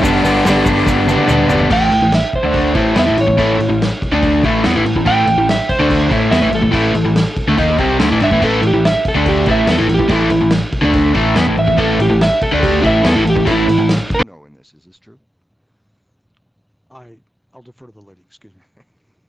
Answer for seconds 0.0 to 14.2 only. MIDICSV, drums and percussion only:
0, 0, Header, 1, 2, 480
1, 0, Start_track
1, 0, Tempo, 420168
1, 38, Time_signature, 4, 2, 24, 8
1, 16261, End_track
2, 0, Start_track
2, 0, Title_t, "Drums"
2, 41, Note_on_c, 9, 36, 121
2, 45, Note_on_c, 9, 46, 82
2, 52, Note_on_c, 9, 82, 117
2, 156, Note_off_c, 9, 36, 0
2, 159, Note_off_c, 9, 46, 0
2, 166, Note_off_c, 9, 82, 0
2, 287, Note_on_c, 9, 82, 85
2, 288, Note_on_c, 9, 46, 65
2, 401, Note_off_c, 9, 82, 0
2, 402, Note_off_c, 9, 46, 0
2, 514, Note_on_c, 9, 46, 81
2, 516, Note_on_c, 9, 38, 107
2, 531, Note_on_c, 9, 82, 110
2, 628, Note_off_c, 9, 46, 0
2, 630, Note_off_c, 9, 38, 0
2, 645, Note_off_c, 9, 82, 0
2, 744, Note_on_c, 9, 46, 64
2, 752, Note_on_c, 9, 36, 93
2, 757, Note_on_c, 9, 82, 82
2, 858, Note_off_c, 9, 46, 0
2, 866, Note_off_c, 9, 36, 0
2, 872, Note_off_c, 9, 82, 0
2, 981, Note_on_c, 9, 38, 71
2, 989, Note_on_c, 9, 36, 110
2, 1002, Note_on_c, 9, 82, 90
2, 1095, Note_off_c, 9, 38, 0
2, 1103, Note_off_c, 9, 36, 0
2, 1117, Note_off_c, 9, 82, 0
2, 1221, Note_on_c, 9, 48, 81
2, 1241, Note_on_c, 9, 82, 74
2, 1335, Note_off_c, 9, 48, 0
2, 1344, Note_on_c, 9, 48, 79
2, 1356, Note_off_c, 9, 82, 0
2, 1458, Note_off_c, 9, 48, 0
2, 1459, Note_on_c, 9, 47, 96
2, 1472, Note_on_c, 9, 82, 94
2, 1574, Note_off_c, 9, 47, 0
2, 1586, Note_off_c, 9, 82, 0
2, 1709, Note_on_c, 9, 43, 107
2, 1711, Note_on_c, 9, 82, 76
2, 1822, Note_off_c, 9, 43, 0
2, 1822, Note_on_c, 9, 43, 97
2, 1825, Note_off_c, 9, 82, 0
2, 1936, Note_off_c, 9, 43, 0
2, 1949, Note_on_c, 9, 36, 111
2, 1951, Note_on_c, 9, 49, 112
2, 1951, Note_on_c, 9, 57, 85
2, 2063, Note_off_c, 9, 36, 0
2, 2065, Note_off_c, 9, 49, 0
2, 2065, Note_off_c, 9, 57, 0
2, 2193, Note_on_c, 9, 57, 63
2, 2307, Note_off_c, 9, 57, 0
2, 2425, Note_on_c, 9, 57, 87
2, 2428, Note_on_c, 9, 38, 106
2, 2540, Note_off_c, 9, 57, 0
2, 2542, Note_off_c, 9, 38, 0
2, 2662, Note_on_c, 9, 57, 66
2, 2667, Note_on_c, 9, 36, 92
2, 2776, Note_off_c, 9, 57, 0
2, 2781, Note_off_c, 9, 36, 0
2, 2899, Note_on_c, 9, 57, 76
2, 2904, Note_on_c, 9, 36, 110
2, 3013, Note_off_c, 9, 57, 0
2, 3018, Note_off_c, 9, 36, 0
2, 3141, Note_on_c, 9, 57, 64
2, 3145, Note_on_c, 9, 36, 80
2, 3256, Note_off_c, 9, 57, 0
2, 3259, Note_off_c, 9, 36, 0
2, 3380, Note_on_c, 9, 57, 85
2, 3382, Note_on_c, 9, 38, 123
2, 3494, Note_off_c, 9, 57, 0
2, 3497, Note_off_c, 9, 38, 0
2, 3628, Note_on_c, 9, 57, 64
2, 3742, Note_off_c, 9, 57, 0
2, 3749, Note_on_c, 9, 36, 86
2, 3863, Note_off_c, 9, 36, 0
2, 3869, Note_on_c, 9, 36, 101
2, 3878, Note_on_c, 9, 57, 74
2, 3984, Note_off_c, 9, 36, 0
2, 3992, Note_off_c, 9, 57, 0
2, 4115, Note_on_c, 9, 57, 52
2, 4229, Note_off_c, 9, 57, 0
2, 4362, Note_on_c, 9, 57, 77
2, 4364, Note_on_c, 9, 38, 112
2, 4476, Note_off_c, 9, 57, 0
2, 4479, Note_off_c, 9, 38, 0
2, 4592, Note_on_c, 9, 36, 87
2, 4601, Note_on_c, 9, 57, 57
2, 4706, Note_off_c, 9, 36, 0
2, 4716, Note_off_c, 9, 57, 0
2, 4827, Note_on_c, 9, 36, 114
2, 4832, Note_on_c, 9, 57, 73
2, 4942, Note_off_c, 9, 36, 0
2, 4946, Note_off_c, 9, 57, 0
2, 5065, Note_on_c, 9, 36, 91
2, 5070, Note_on_c, 9, 57, 59
2, 5180, Note_off_c, 9, 36, 0
2, 5184, Note_off_c, 9, 57, 0
2, 5300, Note_on_c, 9, 57, 84
2, 5302, Note_on_c, 9, 38, 118
2, 5414, Note_off_c, 9, 57, 0
2, 5416, Note_off_c, 9, 38, 0
2, 5552, Note_on_c, 9, 57, 65
2, 5665, Note_on_c, 9, 36, 77
2, 5666, Note_off_c, 9, 57, 0
2, 5779, Note_off_c, 9, 36, 0
2, 5780, Note_on_c, 9, 57, 84
2, 5785, Note_on_c, 9, 36, 95
2, 5894, Note_off_c, 9, 57, 0
2, 5899, Note_off_c, 9, 36, 0
2, 6024, Note_on_c, 9, 57, 62
2, 6138, Note_off_c, 9, 57, 0
2, 6273, Note_on_c, 9, 57, 83
2, 6276, Note_on_c, 9, 38, 111
2, 6388, Note_off_c, 9, 57, 0
2, 6390, Note_off_c, 9, 38, 0
2, 6504, Note_on_c, 9, 36, 87
2, 6505, Note_on_c, 9, 57, 65
2, 6618, Note_off_c, 9, 36, 0
2, 6619, Note_off_c, 9, 57, 0
2, 6743, Note_on_c, 9, 36, 105
2, 6747, Note_on_c, 9, 57, 85
2, 6857, Note_off_c, 9, 36, 0
2, 6861, Note_off_c, 9, 57, 0
2, 6981, Note_on_c, 9, 57, 64
2, 6982, Note_on_c, 9, 36, 83
2, 7096, Note_off_c, 9, 36, 0
2, 7096, Note_off_c, 9, 57, 0
2, 7225, Note_on_c, 9, 57, 86
2, 7228, Note_on_c, 9, 38, 122
2, 7340, Note_off_c, 9, 57, 0
2, 7342, Note_off_c, 9, 38, 0
2, 7457, Note_on_c, 9, 57, 61
2, 7572, Note_off_c, 9, 57, 0
2, 7577, Note_on_c, 9, 36, 77
2, 7692, Note_off_c, 9, 36, 0
2, 7697, Note_on_c, 9, 36, 95
2, 7699, Note_on_c, 9, 57, 85
2, 7811, Note_off_c, 9, 36, 0
2, 7813, Note_off_c, 9, 57, 0
2, 7936, Note_on_c, 9, 57, 60
2, 8051, Note_off_c, 9, 57, 0
2, 8178, Note_on_c, 9, 57, 76
2, 8180, Note_on_c, 9, 38, 102
2, 8292, Note_off_c, 9, 57, 0
2, 8295, Note_off_c, 9, 38, 0
2, 8415, Note_on_c, 9, 36, 86
2, 8416, Note_on_c, 9, 57, 58
2, 8529, Note_off_c, 9, 36, 0
2, 8530, Note_off_c, 9, 57, 0
2, 8655, Note_on_c, 9, 36, 110
2, 8660, Note_on_c, 9, 57, 72
2, 8770, Note_off_c, 9, 36, 0
2, 8774, Note_off_c, 9, 57, 0
2, 8889, Note_on_c, 9, 57, 58
2, 8894, Note_on_c, 9, 36, 83
2, 9003, Note_off_c, 9, 57, 0
2, 9008, Note_off_c, 9, 36, 0
2, 9133, Note_on_c, 9, 57, 83
2, 9135, Note_on_c, 9, 38, 115
2, 9247, Note_off_c, 9, 57, 0
2, 9249, Note_off_c, 9, 38, 0
2, 9367, Note_on_c, 9, 57, 60
2, 9482, Note_off_c, 9, 57, 0
2, 9495, Note_on_c, 9, 36, 81
2, 9610, Note_off_c, 9, 36, 0
2, 9616, Note_on_c, 9, 36, 101
2, 9618, Note_on_c, 9, 57, 84
2, 9731, Note_off_c, 9, 36, 0
2, 9732, Note_off_c, 9, 57, 0
2, 9855, Note_on_c, 9, 57, 62
2, 9970, Note_off_c, 9, 57, 0
2, 10109, Note_on_c, 9, 57, 78
2, 10111, Note_on_c, 9, 38, 108
2, 10223, Note_off_c, 9, 57, 0
2, 10226, Note_off_c, 9, 38, 0
2, 10337, Note_on_c, 9, 57, 62
2, 10338, Note_on_c, 9, 36, 85
2, 10451, Note_off_c, 9, 57, 0
2, 10452, Note_off_c, 9, 36, 0
2, 10576, Note_on_c, 9, 36, 111
2, 10576, Note_on_c, 9, 57, 85
2, 10690, Note_off_c, 9, 57, 0
2, 10691, Note_off_c, 9, 36, 0
2, 10803, Note_on_c, 9, 57, 66
2, 10815, Note_on_c, 9, 36, 92
2, 10917, Note_off_c, 9, 57, 0
2, 10929, Note_off_c, 9, 36, 0
2, 11047, Note_on_c, 9, 57, 92
2, 11049, Note_on_c, 9, 38, 119
2, 11161, Note_off_c, 9, 57, 0
2, 11163, Note_off_c, 9, 38, 0
2, 11298, Note_on_c, 9, 57, 67
2, 11413, Note_off_c, 9, 57, 0
2, 11417, Note_on_c, 9, 36, 80
2, 11526, Note_on_c, 9, 57, 87
2, 11531, Note_off_c, 9, 36, 0
2, 11534, Note_on_c, 9, 36, 100
2, 11641, Note_off_c, 9, 57, 0
2, 11648, Note_off_c, 9, 36, 0
2, 11764, Note_on_c, 9, 57, 61
2, 11878, Note_off_c, 9, 57, 0
2, 12002, Note_on_c, 9, 57, 77
2, 12004, Note_on_c, 9, 38, 114
2, 12116, Note_off_c, 9, 57, 0
2, 12119, Note_off_c, 9, 38, 0
2, 12253, Note_on_c, 9, 57, 60
2, 12254, Note_on_c, 9, 36, 86
2, 12367, Note_off_c, 9, 57, 0
2, 12368, Note_off_c, 9, 36, 0
2, 12492, Note_on_c, 9, 57, 76
2, 12495, Note_on_c, 9, 36, 112
2, 12607, Note_off_c, 9, 57, 0
2, 12609, Note_off_c, 9, 36, 0
2, 12734, Note_on_c, 9, 57, 57
2, 12736, Note_on_c, 9, 36, 89
2, 12849, Note_off_c, 9, 57, 0
2, 12850, Note_off_c, 9, 36, 0
2, 12975, Note_on_c, 9, 57, 81
2, 12978, Note_on_c, 9, 38, 123
2, 13090, Note_off_c, 9, 57, 0
2, 13092, Note_off_c, 9, 38, 0
2, 13221, Note_on_c, 9, 57, 60
2, 13335, Note_off_c, 9, 57, 0
2, 13342, Note_on_c, 9, 36, 82
2, 13456, Note_off_c, 9, 36, 0
2, 13460, Note_on_c, 9, 57, 75
2, 13461, Note_on_c, 9, 36, 94
2, 13575, Note_off_c, 9, 36, 0
2, 13575, Note_off_c, 9, 57, 0
2, 13706, Note_on_c, 9, 57, 57
2, 13820, Note_off_c, 9, 57, 0
2, 13952, Note_on_c, 9, 57, 78
2, 13954, Note_on_c, 9, 38, 106
2, 14066, Note_off_c, 9, 57, 0
2, 14069, Note_off_c, 9, 38, 0
2, 14185, Note_on_c, 9, 57, 61
2, 14186, Note_on_c, 9, 36, 85
2, 14300, Note_off_c, 9, 36, 0
2, 14300, Note_off_c, 9, 57, 0
2, 14427, Note_on_c, 9, 36, 105
2, 14436, Note_on_c, 9, 57, 84
2, 14542, Note_off_c, 9, 36, 0
2, 14550, Note_off_c, 9, 57, 0
2, 14666, Note_on_c, 9, 36, 85
2, 14671, Note_on_c, 9, 57, 59
2, 14780, Note_off_c, 9, 36, 0
2, 14785, Note_off_c, 9, 57, 0
2, 14902, Note_on_c, 9, 57, 86
2, 14904, Note_on_c, 9, 38, 124
2, 15016, Note_off_c, 9, 57, 0
2, 15018, Note_off_c, 9, 38, 0
2, 15160, Note_on_c, 9, 57, 64
2, 15268, Note_on_c, 9, 36, 85
2, 15274, Note_off_c, 9, 57, 0
2, 15383, Note_off_c, 9, 36, 0
2, 15385, Note_on_c, 9, 57, 86
2, 15388, Note_on_c, 9, 36, 100
2, 15499, Note_off_c, 9, 57, 0
2, 15502, Note_off_c, 9, 36, 0
2, 15638, Note_on_c, 9, 57, 60
2, 15753, Note_off_c, 9, 57, 0
2, 15868, Note_on_c, 9, 57, 80
2, 15870, Note_on_c, 9, 38, 106
2, 15982, Note_off_c, 9, 57, 0
2, 15985, Note_off_c, 9, 38, 0
2, 16111, Note_on_c, 9, 36, 82
2, 16117, Note_on_c, 9, 57, 62
2, 16225, Note_off_c, 9, 36, 0
2, 16231, Note_off_c, 9, 57, 0
2, 16261, End_track
0, 0, End_of_file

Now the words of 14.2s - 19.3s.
know in this, is this true? I, I'll defer to the lady, excuse me.